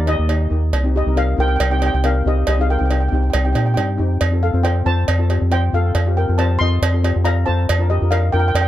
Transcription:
Already playing: fingered electric bass D#2
0.06 steel pan A#3 D#4 G4 D#5, cowbell
0.19 fingered electric bass D#2
0.28 steel pan A#3 D#4 G4, cowbell
0.50 fingered electric bass D#2, steel pan A#3 D#4 G4
0.73 fingered electric bass C2, cowbell
0.84 steel pan C4 D#4 G4
0.96 steel pan G4 D#5
1.06 fingered electric bass C2, steel pan C4 D#4 A#4
1.15 steel pan C4 D#4 G4 A#4 F5, cowbell
1.37 fingered electric bass C2, steel pan C4 D#4 G4 A#4 G5
1.48 steel pan G5
1.56 fingered electric bass C2, steel pan G5
1.60 steel pan G5, cowbell
1.70 steel pan C4 D#4 G4 G5
1.79 steel pan C4 D#4 G4 G5, cowbell
1.86 steel pan G5
1.94 fingered electric bass C2, steel pan G5
2.04 steel pan C4 D#4 G4 A#4 F5, cowbell
2.25 fingered electric bass C2, steel pan C4 D#4 G4 D#5
2.47 fingered electric bass C2, steel pan G4 D#5, cowbell
2.58 steel pan C4 D#4 G4 G#4 F5
2.70 steel pan A#4 G5
2.79 fingered electric bass C2, steel pan C4 D#4 G4 G5
2.85 steel pan C4 D#4 G5
2.91 steel pan G4 G5, cowbell
3.00 steel pan G5
3.08 fingered electric bass C2, steel pan C4 D#4 G5
3.13 steel pan G4 G5
3.23 steel pan G5
3.30 steel pan G5, cowbell
3.34 fingered electric bass C2, steel pan G5
3.44 steel pan C4 D#4 G4 G5
3.53 fingered electric bass A#2, steel pan C4 D#4 G4 G5, cowbell
3.58 steel pan G5
3.66 steel pan G5
3.74 fingered electric bass G2, steel pan C4 D#4 G4 G5, cowbell
3.80 steel pan G5
3.98 fingered electric bass F2, steel pan C4 D#4 G4
4.21 fingered electric bass F2, cowbell
4.31 steel pan C4 F4 A4
4.43 steel pan A4 F5
4.53 fingered electric bass F2, steel pan C4 F4 C5
4.63 steel pan C4 F4 A4 C5 G5, cowbell
4.85 fingered electric bass F2, steel pan C4 F4 A4 C5 A5
5.08 fingered electric bass F2, cowbell
5.18 steel pan C4 F4 A4
5.29 steel pan C4 F4 G4, cowbell
5.41 fingered electric bass F2
5.50 steel pan C4 F4 C5 G5, cowbell
5.73 fingered electric bass F2, steel pan C4 F4 A4 F5
5.95 fingered electric bass F2, cowbell
6.05 steel pan C4 F4 G4
6.17 steel pan A#4 G5
6.28 fingered electric bass F2, steel pan C4 F4 A4
6.38 steel pan C4 F4 G4 C5 A5, cowbell
6.59 fingered electric bass F2, steel pan C4 F4 A4 D#5 C6
6.82 fingered electric bass F2, cowbell
6.92 steel pan C4 F4 A4
7.03 steel pan C4 F4 G4, cowbell
7.16 fingered electric bass F2
7.24 steel pan C4 F4 A4 F5 A#5, cowbell
7.46 fingered electric bass F2, steel pan C4 F4 A4 C5 A5
7.69 fingered electric bass F2, cowbell
7.79 steel pan D4 F4 A#4
7.90 steel pan G4 D#5
8.01 fingered electric bass F2, steel pan D4 F4 A#4
8.11 steel pan D4 F4 A#4 F5, cowbell
8.32 fingered electric bass F2, steel pan D4 F4 A#4 G5
8.39 steel pan G5
8.48 steel pan G5
8.54 fingered electric bass F2, steel pan G5, cowbell
8.61 steel pan G5

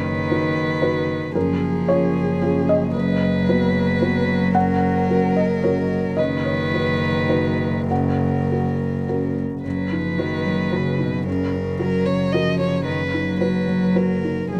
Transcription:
Already playing: double bass F#1, felt piano F#2 C#5, cello D#3, violin B4
0.31 felt piano D#4 F#4 B4
0.82 felt piano D#4 F#4 B4
1.35 double bass F#1, felt piano F#2 A#4, cello F3, violin G#4
1.88 felt piano C#4 F4 G#4 C#5
2.42 felt piano C#4 F4 G#4
2.69 felt piano D#5
2.95 felt piano F#2, cello F#3, violin B4
3.49 felt piano B3 F#4 B4
4.01 felt piano B3 F#4 B4
4.55 felt piano F#2 F#5, violin A#4
5.09 felt piano C#4 F#4 A#4
5.36 felt piano D#5
5.63 felt piano C#4 F#4 A#4 C#5
6.17 double bass F#1, felt piano F#2 D#5, cello D#3, violin B4
6.45 felt piano C#5
6.73 felt piano D#4 F#4 B4
7.29 felt piano D#4 F#4 B4
7.89 felt piano F#2 F#5, cello C#3, violin A#4
8.50 felt piano C#4 F#4 A#4
9.08 felt piano C#4 F#4 A#4
9.64 double bass F#1, felt piano F#2, cello F#3, violin B4
9.92 cello F3, felt piano D#4
10.18 cello D#3, felt piano F#4 B4
10.46 felt piano F#3
10.72 cello C#3, felt piano F#4 B4
10.99 cello B2, felt piano D#4
11.25 felt piano F#2, cello C#3, violin A#4
11.53 felt piano C#4
11.79 cello F#3, felt piano F#4 A#4, violin A#4
12.06 felt piano C#3, violin C#5
12.33 cello F3, felt piano F#4 A#4, violin D#5
12.59 felt piano C#4, violin C#5
12.85 felt piano F#2, cello D#3, violin B4
13.11 cello F#3, felt piano D#4
13.40 felt piano F#4 B4, violin B4
13.68 felt piano F#3
13.96 felt piano F#4 B4, violin A#4
14.24 felt piano D#4
14.52 double bass F#1, felt piano F#2, cello F3, violin G#4

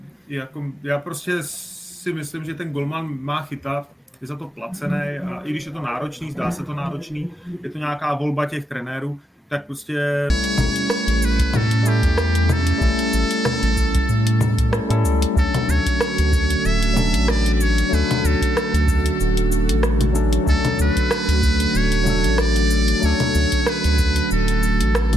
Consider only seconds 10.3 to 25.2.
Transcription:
Already playing: tine electric piano G3 A3 C#4 E4, analog synth pad G3 A3 C#4, muted trumpet C#5
10.30 tine electric piano A4
10.44 closed hi-hat, cabasa
10.58 analog synth bass A1, low conga, cabasa
10.76 closed hi-hat, cabasa
10.90 cross-stick, cabasa
11.07 analog synth bass A1, closed hi-hat, cabasa
11.22 muted trumpet B4, cabasa
11.39 kick, closed hi-hat, cabasa
11.53 analog synth bass A2, muted trumpet A4, low conga, cabasa
11.71 closed hi-hat, cabasa
11.82 tine electric piano G3 A3 C#4, cabasa
11.87 tine electric piano E4 A4, muted trumpet G4
12.03 analog synth bass E2, kick, closed hi-hat, cabasa
12.18 cross-stick, cabasa
12.35 closed hi-hat, cabasa
12.49 muted trumpet A4, low conga, cabasa
12.67 closed hi-hat, cabasa
12.78 analog synth bass A1, tine electric piano G3 A3 C#4, kick, cabasa
12.82 tine electric piano E4 A4
12.99 closed hi-hat, cabasa
13.13 analog synth bass A1, cabasa
13.31 closed hi-hat, cabasa
13.45 cross-stick, low conga, cabasa
13.62 analog synth bass A1, closed hi-hat, cabasa
13.77 kick, cabasa
13.94 kick, closed hi-hat, cabasa
14.09 analog synth bass A2, cabasa
14.27 closed hi-hat, cabasa
14.40 analog synth bass A2, low conga, cabasa
14.58 kick, closed hi-hat, cabasa
14.71 tine electric piano G3 A3 C#4 E4 A4, cross-stick, cabasa
14.89 analog synth bass A2, tine electric piano G3 A3 C#4 E4 A4, closed hi-hat, cabasa
15.04 analog synth bass C#2, cabasa
15.22 closed hi-hat, cabasa
15.34 analog synth bass D2, analog synth pad D3 A3 F#4 A4, tine electric piano F#3 A3 C#4, kick, cabasa
15.38 tine electric piano D4 A4, muted trumpet A4
15.54 closed hi-hat, low conga, cabasa
15.68 analog synth bass D2, muted trumpet C#5, cabasa
15.86 kick, closed hi-hat, cabasa
16.01 cross-stick, cabasa
16.18 analog synth bass D2, closed hi-hat, cabasa
16.32 kick, cabasa
16.50 closed hi-hat, cabasa
16.65 analog synth bass D1, muted trumpet E5, cabasa
16.83 closed hi-hat, cabasa
16.94 tine electric piano F#3 A3 C#4, low conga, cabasa
16.98 tine electric piano D4 A4
17.14 analog synth bass A1, closed hi-hat, cabasa
17.28 muted trumpet D5, cross-stick, cabasa
17.46 closed hi-hat, cabasa
17.55 muted trumpet D5
17.61 muted trumpet C#5, cabasa
17.78 closed hi-hat, cabasa
17.89 analog synth bass D2, tine electric piano F#3 A3 C#4
17.93 tine electric piano D4 A4, muted trumpet B4, cabasa
18.11 closed hi-hat, low conga, cabasa
18.24 analog synth bass D2, muted trumpet A4, cabasa
18.41 kick, closed hi-hat, cabasa
18.57 cross-stick, cabasa
18.73 analog synth bass D2, closed hi-hat, cabasa
18.88 kick, cabasa
19.06 closed hi-hat, cabasa
19.20 analog synth bass D1, cabasa
19.37 closed hi-hat, cabasa
19.52 cabasa
19.69 analog synth bass A1, closed hi-hat, cabasa
19.83 cross-stick, cabasa
20.01 closed hi-hat, low conga, cabasa
20.13 tine electric piano F#3 A3 C#4 D4 A4, cabasa
20.33 closed hi-hat, cabasa
20.44 analog synth bass D2, tine electric piano F#3 A3 C#4, kick, cabasa
20.48 tine electric piano D4 A4, muted trumpet A4
20.65 closed hi-hat, low conga, cabasa
20.79 analog synth bass D2, muted trumpet B4, cabasa
20.96 kick, closed hi-hat, cabasa
21.11 cross-stick, cabasa
21.28 analog synth bass D2, closed hi-hat, cabasa
21.43 kick, cabasa
21.60 closed hi-hat, cabasa
21.74 analog synth bass D1, muted trumpet C#5, cabasa
21.92 closed hi-hat, cabasa
22.04 tine electric piano F#3 A3, low conga, cabasa
22.08 tine electric piano D4 A4
22.24 analog synth bass A1, closed hi-hat, cabasa
22.38 muted trumpet D5, cross-stick, cabasa
22.56 closed hi-hat, cabasa
22.71 cabasa
22.88 closed hi-hat, cabasa
23.00 analog synth bass D2, tine electric piano F#3 A3 C#4, cabasa
23.04 tine electric piano D4 A4, muted trumpet C#5
23.20 closed hi-hat, low conga, cabasa
23.35 analog synth bass D2, cabasa
23.52 kick, closed hi-hat, cabasa
23.66 muted trumpet B4, cross-stick, cabasa
23.84 analog synth bass D2, closed hi-hat, cabasa
23.98 kick, cabasa
24.16 closed hi-hat, cabasa
24.31 analog synth bass D1, muted trumpet A4, cabasa
24.48 closed hi-hat, cabasa
24.63 cabasa
24.81 analog synth bass A1, closed hi-hat, cabasa
24.95 cross-stick, cabasa
25.13 closed hi-hat, low conga

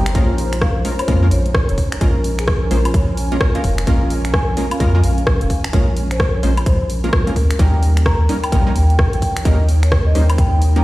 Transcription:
Already playing: sub bass G1, ambient pad D#4 C5 A#5
0.06 finger snap, closed hi-hat
0.15 sub bass A#1, synth stab G#3 A#3 C#4 F4 A#4, analog synth pad C#4, ambient pad C#4, vibraphone C#5, kick, closed hi-hat
0.38 ambient pad A#4, open hi-hat
0.53 finger snap, closed hi-hat
0.61 vibraphone F5, kick, cross-stick
0.76 ambient pad G#5
0.85 synth stab G#3 A#3 C#4 F4 A#4, open hi-hat
0.99 vibraphone C#5, closed hi-hat, high woodblock
1.08 sub bass F2, synth stab G#3 A#3 C#4 F4 A#4, kick, closed hi-hat
1.23 synth stab G#3 A#3 C#4 F4 A#4
1.31 sub bass A#1, vibraphone C#5, open hi-hat
1.46 closed hi-hat
1.55 kick, cross-stick
1.69 sub bass F1, vibraphone C#5, closed hi-hat
1.78 kick, open hi-hat
1.92 finger snap, closed hi-hat
2.01 sub bass A#1, synth stab G#3 A#3 C#4 F4 A#4, vibraphone A#4, kick, closed hi-hat
2.24 open hi-hat
2.39 vibraphone G#4, finger snap, closed hi-hat
2.48 kick, cross-stick
2.62 vibraphone A#4
2.71 sub bass A#1, synth stab G#3 A#3 C#4 F4 C5, open hi-hat
2.85 closed hi-hat, high woodblock
2.94 vibraphone C#5, kick, closed hi-hat
3.17 open hi-hat
3.32 synth stab G#3 A#3 C#4 F4 A#4, vibraphone C#5, closed hi-hat
3.41 kick, cross-stick
3.55 synth stab G#3 A#3 C#4 F4 A#4, vibraphone F5, closed hi-hat
3.64 sub bass F1, kick, open hi-hat
3.78 finger snap, closed hi-hat
3.87 sub bass A#1, synth stab G#3 A#3 C#4 F4 A#4, vibraphone F5, kick, closed hi-hat
4.10 open hi-hat
4.25 finger snap, closed hi-hat
4.34 vibraphone G#5, kick, cross-stick
4.57 synth stab G#3 A#3 C#4 F4 A#4, open hi-hat
4.71 vibraphone F5, closed hi-hat, high woodblock
4.80 sub bass F2, synth stab G#3 A#3 C#4 F4 A#4, kick, closed hi-hat
4.95 synth stab G#3 A#3 C#4 F4 A#4
5.03 sub bass A#1, vibraphone F5, open hi-hat
5.18 closed hi-hat
5.27 kick, cross-stick
5.41 sub bass F1, vibraphone F5, closed hi-hat
5.50 kick, open hi-hat
5.64 finger snap, closed hi-hat
5.73 sub bass A#1, synth stab G#3 A#3 C#4 F4 A#4, vibraphone C#5, kick, closed hi-hat
5.97 open hi-hat
6.11 vibraphone C5, finger snap, closed hi-hat
6.20 kick, cross-stick
6.34 vibraphone C#5
6.43 sub bass A#1, synth stab G#3 A#3 C#4 F4 C5, open hi-hat
6.57 closed hi-hat, high woodblock
6.66 vibraphone C5, kick, closed hi-hat
6.90 open hi-hat
7.04 synth stab G#3 A#3 C#4 F4 A#4, vibraphone A#4, closed hi-hat
7.13 kick, cross-stick
7.27 synth stab G#3 A#3 C#4 F4 A#4, vibraphone A#4, closed hi-hat
7.36 sub bass D#2, ambient pad D#4, kick, open hi-hat
7.51 finger snap, closed hi-hat
7.56 sub bass D#2, synth stab G3 A#3 C#4 D#4 A#4, analog synth pad A#4, ambient pad C#5, vibraphone G5, kick, closed hi-hat
7.81 ambient pad G5, open hi-hat
7.97 finger snap, closed hi-hat
8.06 vibraphone A#5, kick, cross-stick
8.29 synth stab G3 A#3 C#4 D#4 A#4, open hi-hat
8.43 vibraphone G5, closed hi-hat, high woodblock
8.52 sub bass A#1, synth stab G3 A#3 C#4 D#4 A#4, kick, closed hi-hat
8.67 synth stab G3 A#3 C#4 D#4 A#4
8.76 sub bass D#2, vibraphone G5, open hi-hat
8.90 closed hi-hat
8.99 kick, cross-stick
9.13 sub bass A#1, vibraphone G5, closed hi-hat
9.22 kick, open hi-hat
9.37 finger snap, closed hi-hat
9.45 sub bass D#2, synth stab G3 A#3 C#4 D#4 A#4, vibraphone D#5, kick, closed hi-hat
9.69 open hi-hat
9.83 vibraphone C#5, finger snap, closed hi-hat
9.92 kick, cross-stick
10.06 vibraphone D#5
10.15 sub bass D#2, synth stab G3 A#3 C#4 D#4 C5, open hi-hat
10.30 closed hi-hat, high woodblock
10.38 vibraphone G5, kick, closed hi-hat
10.62 open hi-hat
10.76 synth stab G3 A#3 C#4 D#4 A#4, vibraphone G5, closed hi-hat

